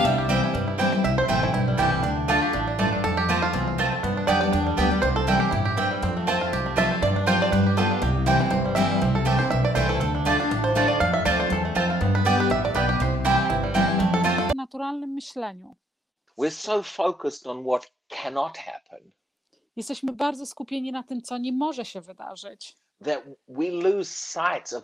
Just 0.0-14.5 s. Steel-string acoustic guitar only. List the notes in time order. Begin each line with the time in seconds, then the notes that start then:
0.05 C3
0.29 E3 G3 C4 E4
0.55 G2
0.79 E3 G3 C4 E4
0.93 C4 E4
1.05 C3
1.29 E3 A3 C4 E4
1.54 G2
1.78 E3 A3 C4 E4
2.03 D3
2.28 D3 A3 D4 F4
2.53 A2
2.79 G2
3.04 F2
3.29 F3 A3 C4 F4
3.53 E2
3.78 F2
4.04 G2
4.28 D3 G3 B3 G4
4.41 B3 G4
4.53 D3
4.78 D3 G3 B3 G4
4.91 B3 G4
5.03 C3
5.27 E3 G3 C4 E4
5.52 A2
5.77 G2
6.02 F2
6.27 F3 A3 C4 F4
6.53 C3
6.77 F3 A3 C4 F4
7.03 G2
7.27 F3 G3 C4 F4
7.53 G3
7.77 G3 B3 F4
8.02 C3
8.26 E3 G3 C4 E4
8.39 C4 E4
8.50 G2
8.76 E3 G3 C4 E4
9.01 C3
9.25 E3 A3 C4 E4
9.39 C4 E4
9.52 G2
9.75 E3 A3 C4 E4
10.01 D3
10.25 D3 A3 D4 F4
10.40 D4 F4
10.51 A2
10.75 D3 A3 D4 F4
11.01 F2
11.25 F3 A3 C4 F4
11.50 E2
11.75 F2
12.01 G2
12.25 D3 G3 B3 G4
12.50 A2
12.74 B2
13.00 C3
13.25 E3 G3 C4 E4
13.50 G2
13.75 E3 G3 C4 E4
14.00 F2
14.24 F3 A3 C4 F4
14.38 C4 F4
14.49 C3